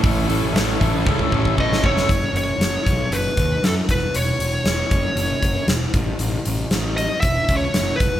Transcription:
<<
  \new Staff \with { instrumentName = "Lead electric guitar" } { \time 4/4 \key fis \dorian \tempo 4 = 117 r2. dis''8 cis''8~ | cis''8 cis''4. b'4 a'8 b'8 | cis''2. r4 | r4. dis''8 e''8. cis''8. b'8 | }
  \new Staff \with { instrumentName = "Overdriven electric guitar" } { \time 4/4 \key fis \dorian <a, e a cis' a'>8 <a, e a cis' a'>8 <a, e a cis' a'>8 <a, e a cis' a'>8 <a, e a cis' a'>8 <a, e a cis' a'>8 <a, e a cis' a'>8 <a, e a cis' a'>8 | r1 | r1 | r1 | }
  \new Staff \with { instrumentName = "Overdriven electric guitar" } { \time 4/4 \key fis \dorian <a, e a cis' e'>8 <a, e a cis' e'>8 <a, e a cis' e'>8 <a, e a cis' e'>8 <a, e a cis' e'>8 <a, e a cis' e'>8 <a, e a cis' e'>8 <a, e a cis' e'>8 | r1 | r1 | r1 | }
  \new Staff \with { instrumentName = "Picked electric bass" } { \clef bass \time 4/4 \key fis \dorian a,,8 a,,8 a,,8 a,,8 cis,8 a,,8 a,,8 eis,,8 | fis,,8 fis,,8 fis,,8 b,,8 fis,,8 dis,8 fis,8 e,,8 | e,,8 e,,8 e,,8 fis,,8 fis,,8 fis,,8 e,,8 a,,8 | a,,8 a,,8 a,,4 e,,8 cis,8 fis,,8 e,,8 | }
  \new DrumStaff \with { instrumentName = "Drums" } \drummode { \time 4/4 <hho bd>8 hho8 <hho sn>8 <hho bd>8 bd16 bd16 bd16 bd16 bd16 sn16 bd16 sn16 | <hh bd>8 hh8 <hh sn>8 <hh bd>8 hh8 <hh bd>8 <hh sn>8 <hh bd>8 | hh8 hh8 <hh sn>8 <hh bd>8 hh8 <hh bd>8 <hh sn>8 <hh bd>8 | hh8 hh8 <hh sn>8 hh8 <hh bd>8 <hh bd>8 <hh sn>8 <hh bd>8 | }
>>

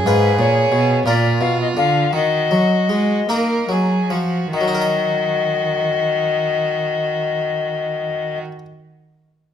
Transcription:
<<
  \new Staff \with { instrumentName = "Recorder" } { \time 6/8 \key ees \minor \tempo 4. = 48 ces''8 des''4 d''8 f''16 ees''16 f''8 | ees''4. r4. | ees''2.~ | ees''2. | }
  \new Staff \with { instrumentName = "Violin" } { \time 6/8 \key ees \minor aes'4. f'4. | ges'4. bes'8 aes'8 ges'8 | ges'2.~ | ges'2. | }
  \new Staff \with { instrumentName = "Harpsichord" } { \time 6/8 \key ees \minor <f' ces''>4. <f' bes'>4. | r4. <ees' bes'>4. | <ees ges ees' bes' ees''>2.~ | <ees ges ees' bes' ees''>2. | }
  \new Staff \with { instrumentName = "Harpsichord" } { \clef bass \time 6/8 \key ees \minor aes,8 bes,8 ces8 bes,8 ces8 d8 | ees8 ges8 aes8 bes8 ges8 f8 | r2. | r2. | }
  \new Staff \with { instrumentName = "Cello" } { \clef bass \time 6/8 \key ees \minor aes,8 bes,8 ces8 bes,8 ces8 d8 | ees8 ges8 aes8 bes8 ges8 f8 | ees2.~ | ees2. | }
>>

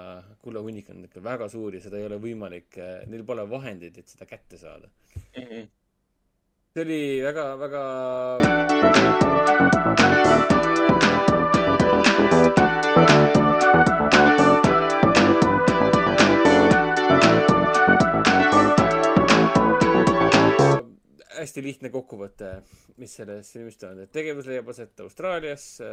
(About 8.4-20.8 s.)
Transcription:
<<
  \new Staff \with { instrumentName = "Supersaw synth" } { \time 4/4 \key d \major \tempo 4 = 116 fis''16 r8 e''16 r8 d''8 fis''8 e''16 r16 fis''16 r16 e''16 r16 | d''16 r8 b'16 r8 d''8. r16 b'16 r4 r16 | fis''16 r8 e''16 r8 d''8 fis''8 e''16 r16 fis''16 r16 d''16 r16 | e''16 r8 d''16 r8 b'8. r16 d''16 r4 r16 |
fis''16 r8 e''16 r8 d''8 fis''8 e''16 r16 fis''16 r16 d''16 r16 | e''16 r8 cis''16 r8 b'8. r16 cis''16 r4 r16 | }
  \new Staff \with { instrumentName = "Analog polysynth" } { \time 4/4 \key d \major <d' fis' a' d''>16 r16 <d' fis' a' e''>4.~ <d' fis' a' e''>16 r4 <d' fis' a' d''>8 r16 | <e' g' b' d''>4.~ <e' g' b' d''>16 r16 <e' g' b' d''>8 <e' g' b' d''>16 <e' g' b' d''>4 r16 | <d' fis' a' d''>8 <d' fis' a' d''>4.~ <d' fis' a' d''>16 r4 <d' fis' a' d''>8 r16 | <e' g' b' d''>4.~ <e' g' b' d''>16 r16 <e' g' b' d''>8 <e' g' b' d''>16 <e' g' b' d''>8. <d' fis' a' d''>8~ |
<d' fis' a' d''>16 r16 <d' fis' a' d''>4.~ <d' fis' a' d''>16 r4 <d' fis' a' e''>8 r16 | <e' g' a' cis''>4.~ <e' g' a' cis''>16 r16 <e' g' a' cis''>8 <e' g' a' cis''>16 <e' g' a' cis''>4 r16 | }
  \new Staff \with { instrumentName = "Analog synth bass" } { \clef bass \time 4/4 \key d \major r8. fis,,16 a,,8 fis,,8 r16 fis,,16 r16 a,,16 fis,,8 ees,,8 | e,,16 r8 fis,,16 e,,8 e,,8 r16 fis,,16 e,,16 e,,16 e,,16 e,,16 e,8 | d,16 r8 e,16 d,8 d,8 r16 e,16 r16 d,16 d,8 fis,,8 | g,,16 r8 a,,16 g,,8 g,,8 r16 a,,16 r16 g,,16 g,,8 fis,,8~ |
fis,,16 r8 fis,,16 a,,8 fis,,8 r16 fis,,16 r16 a,,16 fis,,8 gis,,8 | a,,16 r8 b,,16 a,,8 a,,8 r16 b,,16 r16 a,,16 a,,8 cis,8 | }
  \new DrumStaff \with { instrumentName = "Drums" } \drummode { \time 4/4 <hh bd>8 hh8 <hc hh sn>8 <hh bd>8 hh8 <hh bd>8 <hc hh sn>8 hho8 | <hh bd>16 hh16 hh16 bd16 <hc hh sn>8 <hh bd>8 <hh bd>8 <hh bd>8 <hc hh sn>8 hho16 hh16 | <hh bd>8 hh8 <hc hh sn>8 <hh bd>8 hh8 <hh bd>8 <hc hh sn>8 hho8 | <hh bd>8 hh16 bd16 <hc hh sn>8 <hh bd>8 <hh bd>8 <hh bd>8 <hc hh sn>8 hho8 |
<hh bd>8 hh8 <hc hh sn>8 <hh bd>8 hh8 <hh bd>8 <hc hh sn>8 hho8 | <hh bd>16 hh16 hh16 bd16 <hc hh sn>8 <hh bd>8 <hh bd>8 <hh bd>8 <hc hh sn>8 hho16 hh16 | }
>>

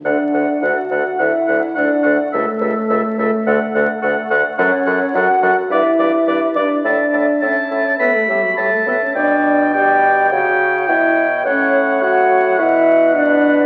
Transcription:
<<
  \new Staff \with { instrumentName = "Oboe" } { \time 4/4 \key d \major \tempo 4 = 106 fis''8 fis''8 fis''8 fis''8 fis''8 fis''8 fis''8 fis''8 | e''8 e''8 e''8 e''8 fis''8 fis''8 fis''8 fis''8 | fis''8 fis''8 fis''8 fis''8 d''8 d''8 d''8 d''8 | a''8 a''8 a''4 b''4 a''4 |
g''4 g''4 g''4 g''4 | fis''4 fis''4 fis''4 fis''4 | }
  \new Staff \with { instrumentName = "Flute" } { \time 4/4 \key d \major d''4 fis''4 e''4 d''4 | a'2.~ a'8 r8 | cis''4 fis''4 e''4. d''8 | d''4 cis''4 b'16 a'16 g'16 fis'16 g'16 a'16 b'16 cis''16 |
d''4 g''4 fis''4 e''8. r16 | cis''4 fis''4 e''4 d''4 | }
  \new Staff \with { instrumentName = "Clarinet" } { \time 4/4 \key d \major a'8 a'8 a'8 a'8 a'8 a'8 a'8 a'8 | a'8 a'8 a'8 a'8 a'8 a'8 a'8 a'8 | a'8 a'8 a'8 a'8 b'8 b'8 b'8 b'8 | e''8 e''8 e''8 e''8 e''8 e''8 e''8 e''8 |
d''4 d''4 cis''4 cis''4 | cis''4 cis''4 b'4 b'4 | }
  \new Staff \with { instrumentName = "French horn" } { \time 4/4 \key d \major d'4 fis'4 e'4 d'4 | a2.~ a8 r8 | cis'4 fis'4 e'4. d'8 | d'4 cis'4 b16 a16 g16 fis16 g16 a16 b16 cis'16 |
d'4 g'4 fis'4 e'8. r16 | cis'4 fis'4 e'4 d'4 | }
  \new Staff \with { instrumentName = "Bassoon" } { \clef bass \time 4/4 \key d \major d,8 d,8 d,8 d,8 d,8 d,8 d,8 d,8 | cis,8 cis,8 cis,8 cis,8 d,8 d,8 d,8 d,8 | fis,8 fis,8 fis,8 fis,8 g,8 g,8 g,8 g,8 | a,8 a,8 a,8 a,8 a,8 a,8 a,8 a,8 |
b,2 cis4 b,4 | a,2 b,2 | }
>>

